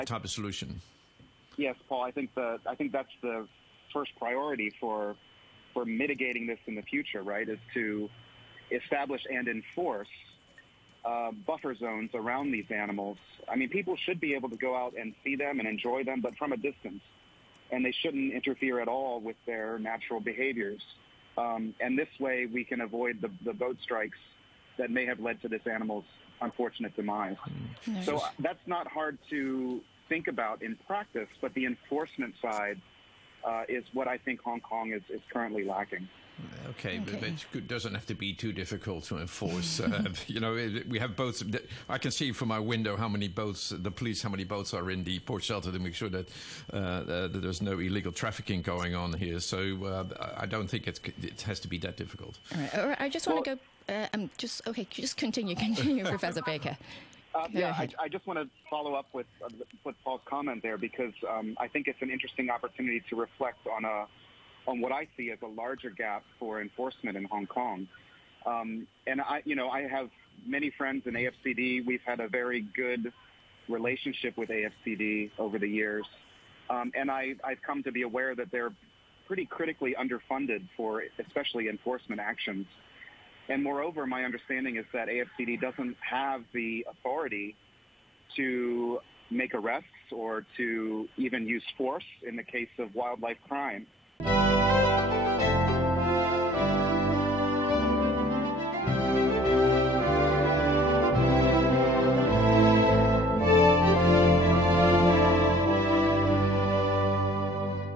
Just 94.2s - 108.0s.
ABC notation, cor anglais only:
X:1
M:4/4
L:1/8
Q:1/4=105
K:Gmix
V:1 name="Cor anglais"
e2 e2 e2 e2 | d2 d4- d z | e4 d4 | e8 |
d2 d2 d4 | d2 d4- d z |]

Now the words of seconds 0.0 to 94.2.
a type of solution? Yes, Paul. I think the I think that's the first priority for for mitigating this in the future, right, is to establish and enforce uh, buffer zones around these animals. I mean, people should be able to go out and see them and enjoy them, but from a distance. And they shouldn't interfere at all with their natural behaviors. Um, and this way, we can avoid the, the boat strikes that may have led to this animal's unfortunate demise. Mm. So uh, that's not hard to think about in practice, but the enforcement side uh, is what I think Hong Kong is, is currently lacking. Okay, okay. But it doesn't have to be too difficult to enforce. uh, you know, we have boats. I can see from my window how many boats, the police, how many boats are in the port shelter to make sure that, uh, that there's no illegal trafficking going on here. So uh, I don't think it has to be that difficult. All right. All right. I just want well, to go. Uh, um, just okay. Just continue. Continue, Professor Baker. Uh, yeah, I, I, just want to follow up with uh, with Paul's comment there because um, I think it's an interesting opportunity to reflect on a on what I see as a larger gap for enforcement in Hong Kong. Um, and I, you know, I have many friends in AFCD. We've had a very good relationship with AFCD over the years, um, and I, I've come to be aware that they're pretty critically underfunded for especially enforcement actions. And moreover, my understanding is that AFCD doesn't have the authority to make arrests or to even use force in the case of wildlife crime.